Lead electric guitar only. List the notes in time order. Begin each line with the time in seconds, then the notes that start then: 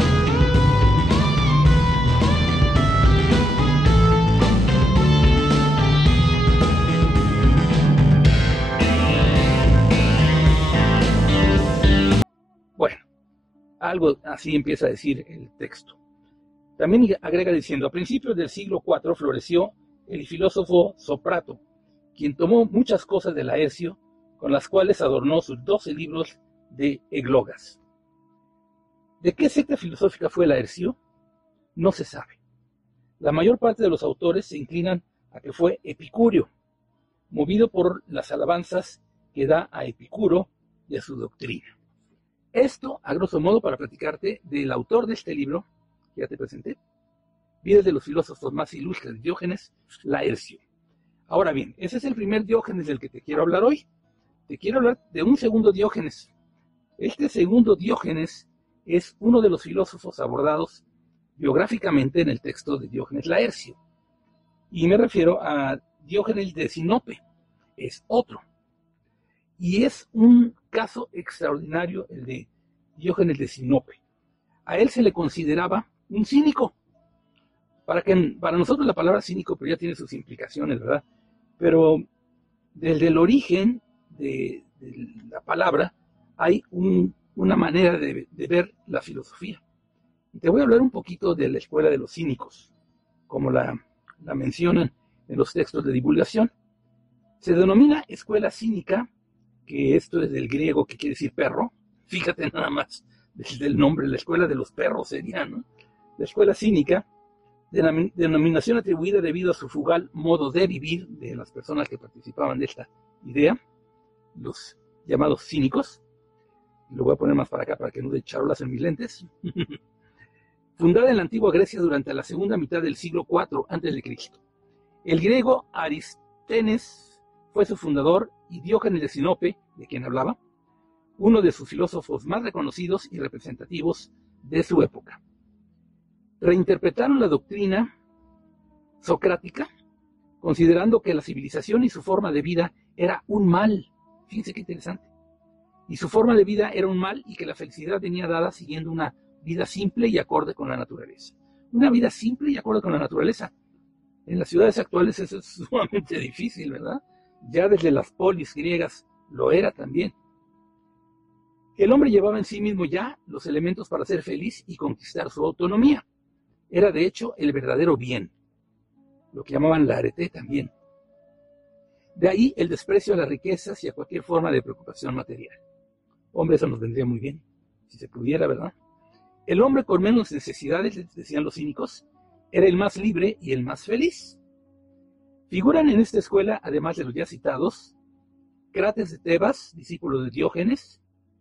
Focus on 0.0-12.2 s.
0.01 G#4
0.28 B4
1.10 D5
1.50 C5
1.66 B4
2.22 D5
2.76 E5
3.05 G4
3.32 B4
3.60 G#4
3.86 A4
4.40 D5
4.68 C5
4.96 A4
5.24 A4
5.79 G4
6.07 G#4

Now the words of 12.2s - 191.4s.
Bueno, algo así empieza a decir el texto. También agrega diciendo, a principios del siglo IV floreció el filósofo Soprato, quien tomó muchas cosas de Laercio con las cuales adornó sus doce libros de eglogas. ¿De qué secta filosófica fue Laercio? No se sabe. La mayor parte de los autores se inclinan a que fue Epicurio, movido por las alabanzas que da a Epicuro y a su doctrina. Esto, a grosso modo, para platicarte del autor de este libro, que ya te presenté, Vidas de los filósofos más ilustres, Diógenes Laercio. Ahora bien, ese es el primer Diógenes del que te quiero hablar hoy te quiero hablar de un segundo Diógenes. Este segundo Diógenes es uno de los filósofos abordados biográficamente en el texto de Diógenes Laercio. Y me refiero a Diógenes de Sinope. Es otro. Y es un caso extraordinario el de Diógenes de Sinope. A él se le consideraba un cínico. Para, que, para nosotros la palabra cínico pero ya tiene sus implicaciones, ¿verdad? Pero desde el origen de, la palabra, hay una manera de, ver la filosofía. te voy a hablar un poquito de la escuela de los cínicos, como la, mencionan en los textos de divulgación. Se denomina escuela cínica, que esto es del griego que quiere decir perro. Fíjate nada más desde el nombre, la escuela de los perros sería, ¿no? La escuela cínica, denominación atribuida debido a su fugal modo de vivir de las personas que participaban de esta idea, los llamados cínicos. Lo voy a poner más para acá para que no de charolas en mis lentes. fundada en la antigua Grecia durante la segunda mitad del siglo IV a.C. El griego Aristóteles fue su fundador y Diógenes de Sinope, de quien hablaba, uno de sus filósofos más reconocidos y representativos de su época. Reinterpretaron la doctrina socrática, considerando que la civilización y su forma de vida era un mal. Fíjense qué interesante. Y su forma de vida era un mal y que la felicidad venía dada siguiendo una vida simple y acorde con la naturaleza. Una vida simple y acorde con la naturaleza. En las ciudades actuales eso es sumamente difícil, ¿verdad? Ya desde las polis griegas lo era también. El hombre llevaba en sí mismo ya los elementos para ser feliz y conquistar su autonomía. Era de hecho el verdadero bien, lo que llamaban la arete también. De ahí el desprecio a las riquezas y a cualquier forma de preocupación material. Hombre, eso nos vendría muy bien, si se pudiera, ¿verdad? El hombre con menos necesidades, decían los cínicos, era el más libre y el más feliz. Figuran en esta escuela, además de los ya citados, Crates de Tebas, discípulo de Diógenes,